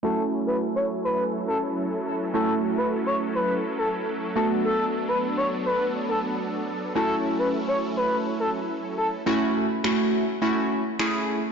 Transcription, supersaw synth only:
\new Staff \with { instrumentName = "Supersaw synth" } { \time 4/4 \key fis \minor \tempo 4 = 104 << { <fis a'>1~ | <fis a'>1~ | <fis a'>1~ | <fis a'>1 |
r1 | } \\ { <cis' e'>1~ | <cis' e'>2.~ <cis' e'>8 <b d'>8~ | <b d'>1 | <cis' e'>1 |
r1 | } >> }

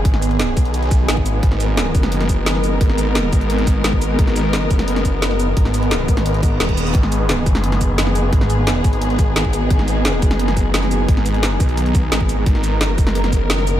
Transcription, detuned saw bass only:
\new Staff \with { instrumentName = "Detuned saw bass" } { \clef bass \time 4/4 \key gis \minor \tempo 4 = 174 gis,,4. b,,4. gis,,4 | r4. fis,,2~ fis,,8 | gis,,4. gis,,4. gis,,4 | gis,,4. r2 r8 |
gis,,4. gis,,8 gis,,4 dis,,4 | gis,,4. fis,,2~ fis,,8 | gis,,4. gis,,4. gis,,4 | gis,,4. fis,,2~ fis,,8 |
gis,,4. b,,4. gis,,4 | gis,,4. fis,,2~ fis,,8 | }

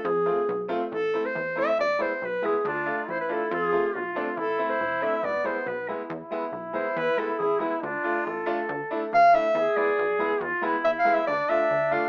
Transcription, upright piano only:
\new Staff \with { instrumentName = "Upright piano" } { \time 2/4 \tempo 4 = 139 r8 <a c' f'>16 r8. <a c' f'>16 r16 | r8 <a c' e'>16 r8. <a c' e'>16 r16 | r8 <gis b e'>16 r8. <gis b e'>16 r16 | r8 <a d' f'>16 r8. <a d' f'>16 r16 |
r8 <a c' f'>16 r8. <a c' d'>16 r16 | r8 <a c' e'>16 r8. <a c' d'>16 r16 | r8 <gis b e'>16 r8. <gis b e'>16 r16 | r8 <gis b e'>16 r8. <gis b e'>16 r16 |
r8 <gis b e'>16 r8. <gis b e'>16 r16 | r8 <a d' f'>16 r8. <a d' f'>16 r16 | r8 <a d' e'>16 r8. <a d' e'>16 r16 | r8 <gis b e'>16 r8. <gis b e'>16 r16 |
r8 <gis b e'>16 r8. <gis b e'>16 r16 | r8 <a d' f'>16 r8. <a d' f'>16 r16 | }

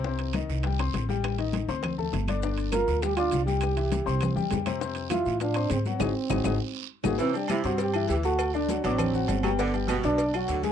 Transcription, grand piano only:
\new Staff \with { instrumentName = "Grand piano" } { \time 4/4 \key c \dorian \tempo 4 = 201 <c c' c''>4 <ees ees' ees''>4 <g g' g''>8 <c' c'' c'''>4 <g g' g''>8~ | <g g' g''>8 <ees ees' ees''>4 <c' c'' c'''>4 <a a' a''>4 <d d' d''>8 | <d d' d''>4 <f f' f''>4 <g g' g''>8 <d' d'' d'''>4 <g g' g''>8~ | <g g' g''>8 <e e' e''>4 <c' c'' c'''>4 <g g' g''>4 <c c' c''>8 |
<c c' c''>4 <e e' e''>4 <f f' f''>8 <c' c'' c'''>4 <fis fis' fis''>8 | <ees' ges' aes'>8 r8 <ees' ges' aes'>8 <ees' ges' aes'>8 r4. <ees' ges' aes'>8 | <c c' c''>8 <g g' g''>4 <c' c'' c'''>4 <e e' e''>4 <a a' a''>8~ | <a a' a''>8 <d d' d''>8 <fis fis' fis''>8 <d' d'' d'''>4 <fis fis' fis''>4 <g g' g''>8 |
<d d' d''>8 <g g' g''>4 <d' d'' d'''>4 <fis fis' fis''>4 <aes aes' aes''>8 | }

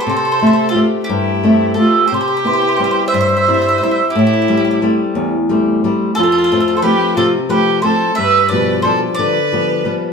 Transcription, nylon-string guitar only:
\new Staff \with { instrumentName = "Nylon-string guitar" } { \time 6/8 \key c \major \tempo 4. = 59 c8 <a c' e''>8 <a c' g'>8 g,8 <a c' e''>8 <a c' g'>8 | c8 <b c' e'>8 <g c' e'>8 g,8 <g c' e'>8 <c' e'>8 | a,8 <g a c'>8 <g a c'>8 e,8 <g a c'>8 <g a c'>8 | f,8 <f a c'>8 <f a c'>8 c8 <f a c'>8 <f a c'>8 |
g,8 <b, f g>8 <f g d'>8 d8 <f g b>8 <f g b>8 | }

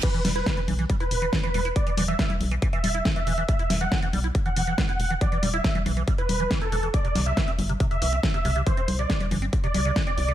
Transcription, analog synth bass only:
\new Staff \with { instrumentName = "Analog synth bass" } { \clef bass \time 4/4 \key e \minor \tempo 4 = 139 r8 e,,8 r8 b,,8 r8 e,,8 r8 e,,8 | r8 e,,8 r8 b,,8 r8 e,,8 r8 e,,8 | r8 e,,8 r8 b,,8 r8 e,,8 r8 e,,8 | r8 e,,8 r8 b,,8 r8 e,,8 r8 e,,8 |
r8 c,8 r8 g,,8 r8 c,8 r8 c,8 | r8 c,8 r8 g,,8 r8 c,8 r8 c,8 | }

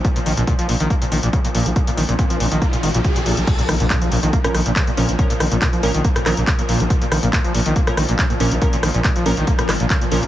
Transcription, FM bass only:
\new Staff \with { instrumentName = "FM bass" } { \clef bass \time 4/4 \key bes \minor \tempo 4 = 140 r8 bes,,16 bes,,16 r8 bes,,16 bes,,16 r8 bes,,16 bes,,16 r8 bes,,16 bes,,16 | r8 bes,,16 bes,,16 r8 bes,,16 bes,,16 r8 aes,,16 bes,,16 r8 bes,,16 bes,,16 | r8 bes,,16 bes,,16 r8 bes,,16 bes,,16 r8 bes,,16 bes,,16 r8 bes,,16 bes,,16 | r8 bes,,16 bes,,16 r8 bes,,16 bes,,16 r8 bes,,16 bes,,16 r8 bes,,16 bes,,16 |
r8 bes,,16 bes,,16 r8 bes,,16 bes,,16 r8 bes,,16 bes,,16 r8 bes,,16 bes,,16 | r8 bes,,16 bes,,16 r8 bes,,16 bes,,16 r8 aes,,16 bes,,16 r8 bes,,16 bes,,16 | }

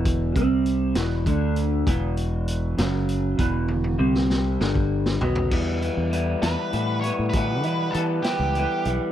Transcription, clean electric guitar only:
\new Staff \with { instrumentName = "Clean electric guitar" } { \clef bass \time 6/8 \key e \minor \tempo 4. = 66 <e, b, e>8 <c g c'>4 <e, b, e>8 <d a d'>4 | <e, b, e>4. <fis, cis fis>4 <e, b, e>8~ | <e, b, e>8 <c g c'>4 <g, d g>4 <b, fis b>8 | <e, b, e g b e'>8 <e g b e'>8 <e g b e'>8 <e g b e'>8 <e g b e'>8 <e g b e'>8 |
<e, b, e g b e'>8 <e g b e'>8 <e g b e'>8 <e g b e'>8 <e g b e'>8 <e g b e'>8 | }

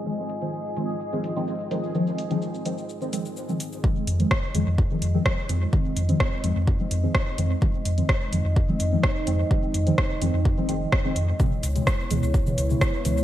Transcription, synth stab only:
\new Staff \with { instrumentName = "Synth stab" } { \clef bass \time 4/4 \key f \minor \tempo 4 = 127 <ees f aes c'>8 r16 <ees f aes c'>8 r16 <ees f aes c'>8 r16 <ees f aes c'>8 <ees f aes c'>8 r16 <ees f aes c'>8 | <ees f aes c'>8 r16 <ees f aes c'>8 r16 <ees f aes c'>8 r16 <ees f aes c'>16 <ees f aes c'>8 r16 <ees f aes c'>8 r16 | <ees f aes c'>8 r16 <ees f aes c'>8 r16 <ees f aes c'>8 r16 <ees f aes c'>8 <ees f aes c'>8 r16 <ees f aes c'>8 | <ees f aes c'>8 r16 <ees f aes c'>8 r16 <ees f aes c'>8 r16 <ees f aes c'>8 <ees f aes c'>8 r16 <ees f aes c'>8 |
<ees f aes c'>8 r16 <ees f aes c'>8 r16 <ees f aes c'>8 r16 <ees f aes c'>8 <ees f aes c'>8 r16 <ees f aes c'>8 | <ees f aes c'>8 r16 <ees f aes c'>8 r16 <ees f aes c'>8 r16 <ees f aes c'>16 <ees f aes c'>8 r16 <ees f aes c'>8 r16 | <ces des fes aes>8 r16 <ces des fes aes>8 r16 <ces des fes aes>8 r16 <ces des fes aes>8 <ces des fes aes>8 r16 <ces des fes aes>8 | }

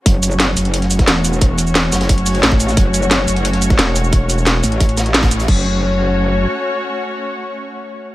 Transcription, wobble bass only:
\new Staff \with { instrumentName = "Wobble bass" } { \clef bass \time 4/4 \key fis \minor \tempo 4 = 177 fis,,4. fis,,4. e,,4~ | e,,4. fis,,4. a,,4 | fis,,4. fis,,4. r4 | r4. a,,2~ a,,8 |
fis,,2. r4 | r1 | }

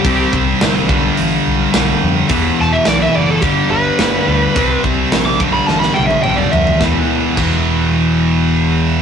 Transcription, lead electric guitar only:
\new Staff \with { instrumentName = "Lead electric guitar" } { \time 4/4 \key e \minor \tempo 4 = 106 g'8 r2. r8 | r8 a''16 e''16 d''16 e''16 d''16 a'16 g'8 b'4.~ | b'8 r8. d'''16 r16 b''16 a''16 b''16 g''16 e''16 g''16 d''16 e''8 | r1 | }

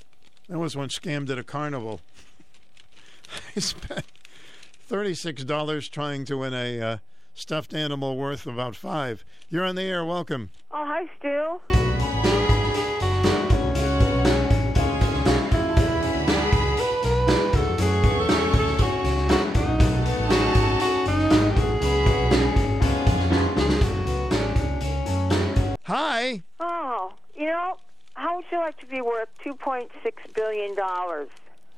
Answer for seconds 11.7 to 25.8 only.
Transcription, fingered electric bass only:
\new Staff \with { instrumentName = "Fingered electric bass" } { \clef bass \time 4/4 \key fis \minor \tempo 4 = 119 b,,8. a,,8. gis,,8 r8 fis,,8. r16 gis,,16 bis,,16 | cis,8. b,,8. a,,8 cis,16 d,16 r16 cis,16 b,,16 r16 dis,8 | e,8. d,8. cis,8 r8 b,,8. r16 cis,16 eis,16 | fis,8. e,8. d,8 r8 cis,8. r16 d,16 ais,,16 |
b,,8. a,,8. gis,,8 r8 fis,,8 gis,,8 a,,8 | cis,8. b,,8. gis,,8 cis,16 r16 eis,4 cis,8 | fis,,8 cis,8 a,,8 cis,8 cis,8 fis,4 g,,8 | }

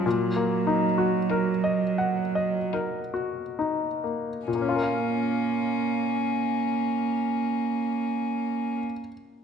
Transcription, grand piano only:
\new Staff \with { instrumentName = "Grand piano" } { \time 3/4 \key bes \minor \tempo 4 = 37 bes,16 bes16 ees'16 ges'16 bes'16 ees''16 ges''16 ees''16 bes'16 ges'16 ees'16 bes16 | <bes, bes des' f' bes' f''>2. | }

